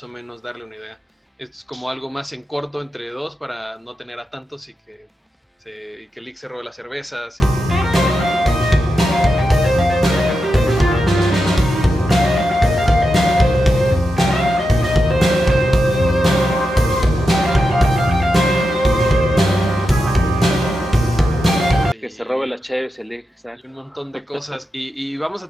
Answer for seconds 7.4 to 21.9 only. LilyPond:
<<
  \new Staff \with { instrumentName = "Electric slide guitar" } { \time 4/4 \key c \minor \tempo 4 = 116 r8 g'16 bes'16 c''16 ees''16 f''8 ees''8 r8 bes''16 f''16 ees''16 g''16 | ees''16 c''16 f''16 c''16 bes'16 ees''16 bes'16 g'16 c''16 g'16 f'16 bes'16 f'8 ees'8~ | ees'8 r8 f''16 ees''16 f''16 f''16 ees''16 f''16 f''16 ees''16 f''8 c''8~ | c''8 r8 g''16 f''8 ees''8 ees''8 c''8. c''8~ |
c''2~ c''8 r8 g''16 f''16 g''16 f''16 | g''16 f''16 g''16 f''16 c''2 r4 | r2. g''16 f''16 g''16 f''16 | }
  \new Staff \with { instrumentName = "Tonewheel organ" } { \time 4/4 \key c \minor <c' ees' g'>1~ | <c' ees' g'>1 | <c' ees' g'>1~ | <c' ees' g'>1 |
<g c' ees' g'>1~ | <g c' ees' g'>1 | \tuplet 3/2 { <aes des' e' aes'>8 <g c' ees' g'>4~ } <g c' ees' g'>2. | }
  \new Staff \with { instrumentName = "Picked electric bass" } { \clef bass \time 4/4 \key c \minor c,8 f,8 c,8 r8 bes,8 ees,4 c,8 | c,8 f,8 c,8 r8 bes,8 ees,8 g,4 | c,8 f,8 c,8 r8 bes,8 ees,4 c,8 | c,8 f,8 c,8 r8 bes,8 ees,4 c,8 |
c,8 f,8 c,8 r8 bes,8 ees,4 c,8 | c,8 f,8 c,8 r8 bes,8 ees,8 g,4 | c,8 f,8 c,8 r8 bes,8 ees,4 c,8 | }
  \new DrumStaff \with { instrumentName = "Drums" } \drummode { \time 4/4 <hho bd>4 <hho sn>4 <hho bd>16 sn16 bd8 <hho sn>8 bd8 | <hho bd>4 <hho sn>4 <hho bd>16 sn16 bd8 sn16 sn16 sn16 sn16 | <hho bd>8 bd8 <hho sn>4 <hho bd>8 bd8 <hho sn>8 bd8 | <hho bd>4 <hho sn>4 <hho bd>16 sn16 bd8 <hho sn>8 bd8 |
<hho bd>4 <hho sn>4 <hho bd>16 sn16 bd8 <hho sn>8 bd8 | <hho bd>4 <hho sn>4 <hho bd>16 sn16 bd8 <hho sn>4 | <hho bd>8 bd8 <hho sn>4 <hho bd>8 bd8 <hho sn>8 bd8 | }
>>